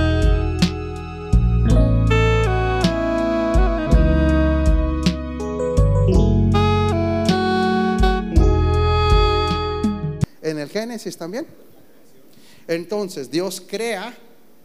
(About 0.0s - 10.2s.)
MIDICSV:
0, 0, Header, 1, 6, 480
1, 0, Start_track
1, 0, Tempo, 740741
1, 1100, Time_signature, 6, 3, 24, 8
1, 6635, End_track
2, 0, Start_track
2, 0, Title_t, "String section"
2, 0, Program_c, 0, 48
2, 0, Note_on_c, 0, 68, 73
2, 0, Note_on_c, 0, 78, 71
2, 0, Note_on_c, 0, 87, 69
2, 0, Note_on_c, 0, 88, 80
2, 1072, Note_off_c, 0, 78, 0
2, 1086, Note_off_c, 0, 88, 0
2, 1088, Note_off_c, 0, 68, 0
2, 1094, Note_on_c, 0, 85, 62
2, 1095, Note_on_c, 0, 71, 72
2, 1100, Note_on_c, 0, 80, 68
2, 2526, Note_off_c, 0, 80, 0
2, 2536, Note_on_c, 0, 75, 68
2, 3951, Note_off_c, 0, 85, 0
2, 3952, Note_off_c, 0, 71, 0
2, 3958, Note_off_c, 0, 87, 0
2, 3964, Note_off_c, 0, 75, 0
2, 3974, Note_on_c, 0, 78, 66
2, 3976, Note_on_c, 0, 57, 79
2, 3977, Note_on_c, 0, 80, 74
2, 5403, Note_off_c, 0, 78, 0
2, 5404, Note_off_c, 0, 57, 0
2, 5422, Note_on_c, 0, 75, 68
2, 5425, Note_on_c, 0, 66, 76
2, 6635, Note_off_c, 0, 66, 0
2, 6635, Note_off_c, 0, 75, 0
2, 6635, Note_off_c, 0, 80, 0
2, 6635, End_track
3, 0, Start_track
3, 0, Title_t, "Tenor saxophone"
3, 0, Program_c, 1, 66
3, 0, Note_on_c, 1, 63, 82
3, 395, Note_off_c, 1, 63, 0
3, 1363, Note_on_c, 1, 69, 105
3, 1597, Note_on_c, 1, 66, 91
3, 1607, Note_off_c, 1, 69, 0
3, 1836, Note_on_c, 1, 64, 96
3, 1846, Note_off_c, 1, 66, 0
3, 2322, Note_on_c, 1, 66, 77
3, 2331, Note_off_c, 1, 64, 0
3, 2380, Note_on_c, 1, 64, 80
3, 2389, Note_off_c, 1, 66, 0
3, 2449, Note_on_c, 1, 63, 69
3, 2459, Note_off_c, 1, 64, 0
3, 2502, Note_on_c, 1, 64, 70
3, 2512, Note_off_c, 1, 63, 0
3, 2555, Note_on_c, 1, 63, 86
3, 2564, Note_off_c, 1, 64, 0
3, 3267, Note_off_c, 1, 63, 0
3, 4239, Note_on_c, 1, 68, 105
3, 4485, Note_on_c, 1, 64, 89
3, 4494, Note_off_c, 1, 68, 0
3, 4713, Note_off_c, 1, 64, 0
3, 4728, Note_on_c, 1, 66, 103
3, 5168, Note_off_c, 1, 66, 0
3, 5200, Note_on_c, 1, 66, 93
3, 5303, Note_off_c, 1, 66, 0
3, 5444, Note_on_c, 1, 68, 107
3, 6606, Note_off_c, 1, 68, 0
3, 6635, End_track
4, 0, Start_track
4, 0, Title_t, "FM electric piano"
4, 0, Program_c, 2, 5
4, 0, Control_c, 2, 64, 127
4, 0, Note_on_c, 2, 52, 66
4, 0, Note_on_c, 2, 63, 62
4, 0, Note_on_c, 2, 66, 57
4, 0, Note_on_c, 2, 68, 77
4, 1059, Note_off_c, 2, 52, 0
4, 1071, Note_off_c, 2, 63, 0
4, 1072, Note_on_c, 2, 45, 83
4, 1082, Note_off_c, 2, 66, 0
4, 1089, Note_on_c, 2, 57, 73
4, 1093, Note_off_c, 2, 68, 0
4, 1108, Note_on_c, 2, 59, 70
4, 1109, Control_c, 2, 64, 0
4, 1123, Note_on_c, 2, 60, 53
4, 1140, Note_on_c, 2, 75, 86
4, 1154, Note_off_c, 2, 60, 0
4, 1167, Note_on_c, 2, 61, 72
4, 1229, Control_c, 2, 64, 127
4, 2500, Note_off_c, 2, 45, 0
4, 2505, Note_on_c, 2, 49, 65
4, 2509, Note_off_c, 2, 57, 0
4, 2518, Note_off_c, 2, 59, 0
4, 2526, Note_on_c, 2, 59, 57
4, 2534, Note_off_c, 2, 75, 0
4, 2548, Note_off_c, 2, 61, 0
4, 2549, Control_c, 2, 64, 0
4, 2556, Note_on_c, 2, 63, 58
4, 2575, Note_on_c, 2, 52, 74
4, 2656, Control_c, 2, 64, 127
4, 3497, Note_on_c, 2, 68, 60
4, 3613, Note_off_c, 2, 68, 0
4, 3625, Note_on_c, 2, 71, 72
4, 3737, Note_off_c, 2, 71, 0
4, 3743, Note_on_c, 2, 73, 70
4, 3856, Note_off_c, 2, 73, 0
4, 3857, Note_on_c, 2, 71, 62
4, 3937, Note_off_c, 2, 49, 0
4, 3939, Note_on_c, 2, 54, 79
4, 3947, Note_off_c, 2, 59, 0
4, 3962, Note_off_c, 2, 63, 0
4, 3966, Note_on_c, 2, 64, 76
4, 3972, Note_off_c, 2, 52, 0
4, 3988, Note_on_c, 2, 68, 79
4, 3990, Control_c, 2, 64, 0
4, 4011, Note_on_c, 2, 57, 87
4, 4086, Note_off_c, 2, 71, 0
4, 4118, Control_c, 2, 64, 127
4, 5374, Note_off_c, 2, 54, 0
4, 5387, Note_off_c, 2, 64, 0
4, 5390, Note_on_c, 2, 52, 69
4, 5398, Note_off_c, 2, 68, 0
4, 5410, Note_off_c, 2, 57, 0
4, 5415, Note_on_c, 2, 63, 65
4, 5430, Control_c, 2, 64, 0
4, 5439, Note_on_c, 2, 66, 62
4, 5463, Note_on_c, 2, 68, 74
4, 5529, Control_c, 2, 64, 127
4, 6635, Note_off_c, 2, 52, 0
4, 6635, Note_off_c, 2, 63, 0
4, 6635, Note_off_c, 2, 66, 0
4, 6635, Note_off_c, 2, 68, 0
4, 6635, End_track
5, 0, Start_track
5, 0, Title_t, "Fingered electric bass"
5, 0, Program_c, 3, 33
5, 0, Note_on_c, 3, 28, 99
5, 838, Note_off_c, 3, 28, 0
5, 862, Note_on_c, 3, 34, 90
5, 1077, Note_off_c, 3, 34, 0
5, 1107, Note_on_c, 3, 33, 109
5, 2518, Note_off_c, 3, 33, 0
5, 2543, Note_on_c, 3, 37, 110
5, 3716, Note_off_c, 3, 37, 0
5, 3744, Note_on_c, 3, 31, 93
5, 3958, Note_off_c, 3, 31, 0
5, 3984, Note_on_c, 3, 30, 105
5, 5396, Note_off_c, 3, 30, 0
5, 5422, Note_on_c, 3, 28, 101
5, 6595, Note_off_c, 3, 28, 0
5, 6635, End_track
6, 0, Start_track
6, 0, Title_t, "Drums"
6, 143, Note_on_c, 9, 42, 78
6, 148, Note_on_c, 9, 36, 86
6, 207, Note_off_c, 9, 42, 0
6, 213, Note_off_c, 9, 36, 0
6, 382, Note_on_c, 9, 42, 59
6, 403, Note_on_c, 9, 38, 103
6, 447, Note_off_c, 9, 42, 0
6, 468, Note_off_c, 9, 38, 0
6, 623, Note_on_c, 9, 42, 48
6, 688, Note_off_c, 9, 42, 0
6, 860, Note_on_c, 9, 42, 68
6, 861, Note_on_c, 9, 36, 79
6, 925, Note_off_c, 9, 42, 0
6, 926, Note_off_c, 9, 36, 0
6, 1101, Note_on_c, 9, 36, 117
6, 1101, Note_on_c, 9, 42, 89
6, 1165, Note_off_c, 9, 42, 0
6, 1166, Note_off_c, 9, 36, 0
6, 1342, Note_on_c, 9, 42, 55
6, 1407, Note_off_c, 9, 42, 0
6, 1578, Note_on_c, 9, 42, 78
6, 1643, Note_off_c, 9, 42, 0
6, 1820, Note_on_c, 9, 42, 58
6, 1841, Note_on_c, 9, 38, 105
6, 1885, Note_off_c, 9, 42, 0
6, 1906, Note_off_c, 9, 38, 0
6, 2062, Note_on_c, 9, 42, 47
6, 2126, Note_off_c, 9, 42, 0
6, 2293, Note_on_c, 9, 42, 66
6, 2298, Note_on_c, 9, 36, 88
6, 2358, Note_off_c, 9, 42, 0
6, 2363, Note_off_c, 9, 36, 0
6, 2537, Note_on_c, 9, 42, 84
6, 2539, Note_on_c, 9, 36, 123
6, 2601, Note_off_c, 9, 42, 0
6, 2604, Note_off_c, 9, 36, 0
6, 2779, Note_on_c, 9, 42, 53
6, 2844, Note_off_c, 9, 42, 0
6, 3018, Note_on_c, 9, 42, 80
6, 3025, Note_on_c, 9, 36, 85
6, 3083, Note_off_c, 9, 42, 0
6, 3089, Note_off_c, 9, 36, 0
6, 3259, Note_on_c, 9, 42, 62
6, 3280, Note_on_c, 9, 38, 103
6, 3324, Note_off_c, 9, 42, 0
6, 3345, Note_off_c, 9, 38, 0
6, 3499, Note_on_c, 9, 42, 51
6, 3564, Note_off_c, 9, 42, 0
6, 3739, Note_on_c, 9, 42, 71
6, 3741, Note_on_c, 9, 36, 85
6, 3803, Note_off_c, 9, 42, 0
6, 3805, Note_off_c, 9, 36, 0
6, 3980, Note_on_c, 9, 42, 84
6, 3982, Note_on_c, 9, 36, 115
6, 4045, Note_off_c, 9, 42, 0
6, 4047, Note_off_c, 9, 36, 0
6, 4224, Note_on_c, 9, 42, 48
6, 4289, Note_off_c, 9, 42, 0
6, 4462, Note_on_c, 9, 42, 75
6, 4527, Note_off_c, 9, 42, 0
6, 4700, Note_on_c, 9, 42, 64
6, 4721, Note_on_c, 9, 38, 101
6, 4765, Note_off_c, 9, 42, 0
6, 4786, Note_off_c, 9, 38, 0
6, 4942, Note_on_c, 9, 42, 51
6, 5007, Note_off_c, 9, 42, 0
6, 5174, Note_on_c, 9, 42, 66
6, 5180, Note_on_c, 9, 36, 83
6, 5239, Note_off_c, 9, 42, 0
6, 5245, Note_off_c, 9, 36, 0
6, 5417, Note_on_c, 9, 42, 85
6, 5420, Note_on_c, 9, 36, 124
6, 5482, Note_off_c, 9, 42, 0
6, 5485, Note_off_c, 9, 36, 0
6, 5662, Note_on_c, 9, 42, 54
6, 5726, Note_off_c, 9, 42, 0
6, 5896, Note_on_c, 9, 42, 81
6, 5906, Note_on_c, 9, 36, 93
6, 5960, Note_off_c, 9, 42, 0
6, 5971, Note_off_c, 9, 36, 0
6, 6140, Note_on_c, 9, 42, 64
6, 6159, Note_on_c, 9, 38, 51
6, 6205, Note_off_c, 9, 42, 0
6, 6224, Note_off_c, 9, 38, 0
6, 6373, Note_on_c, 9, 42, 51
6, 6376, Note_on_c, 9, 48, 86
6, 6438, Note_off_c, 9, 42, 0
6, 6440, Note_off_c, 9, 48, 0
6, 6499, Note_on_c, 9, 47, 67
6, 6564, Note_off_c, 9, 47, 0
6, 6635, End_track
0, 0, End_of_file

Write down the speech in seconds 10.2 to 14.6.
En el Génesis también. Entonces, Dios crea